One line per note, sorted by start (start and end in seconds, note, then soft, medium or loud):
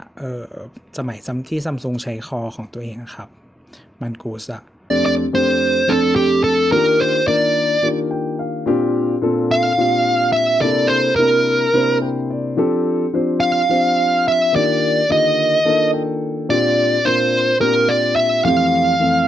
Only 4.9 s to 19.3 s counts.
4.90 5.23 F2 medium
4.90 5.23 A3 medium
4.90 5.23 C4 medium
4.90 5.24 D4 medium
4.90 5.24 G4 medium
4.90 5.04 D5 medium
5.06 5.13 D5 medium
5.33 5.79 F2 medium
5.33 5.79 A3 medium
5.33 5.79 C4 medium
5.33 5.79 D4 medium
5.33 5.79 G4 medium
5.33 5.92 C5 medium
5.87 6.72 F2 medium
5.87 6.72 A3 medium
5.87 6.72 C4 medium
5.87 6.70 D4 medium
5.87 6.73 A4 medium
5.87 6.15 A4 medium
6.16 6.43 G4 medium
6.44 6.72 A4 medium
6.71 7.18 D#3 medium
6.71 7.18 A#3 medium
6.71 7.18 D4 medium
6.71 7.19 F4 medium
6.71 7.19 G4 medium
6.71 7.01 A#4 medium
7.00 7.27 C5 medium
7.26 7.74 D#3 medium
7.26 7.74 A#3 medium
7.26 7.74 D4 medium
7.26 7.74 F4 medium
7.26 7.74 A#4 medium
7.26 7.87 D5 medium
7.82 8.67 D#3 medium
7.82 8.67 A#3 medium
7.82 8.66 D4 medium
7.82 8.66 F4 medium
7.82 8.66 G4 medium
8.11 8.37 G5 medium
8.39 8.66 F5 medium
8.66 9.13 A#2 medium
8.66 9.13 C4 medium
8.66 9.14 D4 medium
8.66 9.14 F4 medium
8.66 9.14 G4 medium
9.22 9.69 A#2 medium
9.22 9.69 C4 medium
9.22 9.69 D4 medium
9.22 9.69 F4 medium
9.22 9.69 A4 medium
9.51 10.32 F5 loud
9.78 10.62 A#2 medium
9.78 10.62 C4 medium
9.78 10.61 D4 medium
9.78 10.63 F4 medium
9.78 10.61 G4 medium
10.32 10.60 E5 medium
10.61 11.08 C3 medium
10.61 11.08 A#3 medium
10.61 11.09 D4 medium
10.61 11.09 E4 medium
10.61 11.09 G4 medium
10.61 11.09 A4 medium
10.61 10.88 D5 medium
10.87 11.15 C5 medium
11.16 11.64 C3 medium
11.16 11.64 A#3 soft
11.16 11.65 D4 medium
11.16 11.65 E4 medium
11.16 11.65 G4 medium
11.16 11.97 A#4 medium
11.16 11.65 A#4 medium
11.73 12.58 C3 medium
11.73 12.58 A#3 medium
11.73 12.56 D4 medium
11.73 12.58 E4 medium
11.73 12.57 G4 medium
11.73 12.58 C5 medium
12.02 12.28 G5 medium
12.30 12.56 D5 medium
12.57 13.04 F3 medium
12.57 13.04 C4 medium
12.57 13.04 D4 medium
12.57 13.04 G4 medium
12.57 13.04 A4 medium
13.13 13.60 F3 medium
13.13 13.60 C4 medium
13.13 13.60 D4 medium
13.13 13.60 G4 medium
13.13 13.60 C5 medium
13.40 14.27 F5 medium
13.69 14.53 F3 medium
13.69 14.54 C4 medium
13.69 14.52 D4 medium
13.69 14.53 G4 medium
13.69 14.54 C5 medium
14.28 14.55 E5 medium
14.53 14.99 D#3 medium
14.53 14.99 A#3 medium
14.53 15.00 D4 medium
14.53 15.00 F4 medium
14.53 15.00 G4 medium
14.53 15.11 D5 medium
15.09 15.55 D3 medium
15.09 15.55 D#3 medium
15.09 15.55 A#3 medium
15.09 15.56 F4 medium
15.09 15.56 G4 medium
15.09 15.90 D#5 medium
15.65 16.49 D#3 medium
15.65 16.49 A#3 medium
15.65 16.48 D4 medium
15.65 16.49 F4 medium
15.65 16.49 A4 medium
15.94 16.45 G5 medium
16.49 16.95 A#2 medium
16.49 16.95 C4 medium
16.49 16.95 D4 medium
16.49 16.96 F4 medium
16.49 16.96 G4 medium
16.49 17.07 D5 medium
17.05 17.51 A#2 medium
17.05 17.51 C4 medium
17.05 17.51 D4 medium
17.05 17.51 F4 medium
17.05 17.51 A#4 medium
17.05 17.57 C5 medium
17.60 18.44 A#2 medium
17.60 18.43 C4 medium
17.60 18.44 D4 medium
17.60 18.44 F4 medium
17.60 18.44 G4 medium
17.60 17.89 A#4 medium
17.89 18.15 D5 medium
18.16 18.42 E5 medium
18.44 18.90 F2 medium
18.44 18.91 E3 medium
18.44 18.90 A3 medium
18.44 18.91 C4 medium
18.44 18.91 G4 medium
18.44 19.28 F5 medium
19.00 19.28 F2 medium
19.00 19.28 E3 medium
19.00 19.28 A3 medium
19.00 19.28 C4 medium
19.00 19.28 A4 medium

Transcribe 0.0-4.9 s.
เออสมัยซัมที่ซัมซุงใช้คอของตัวเองอะครับมันกูสอะ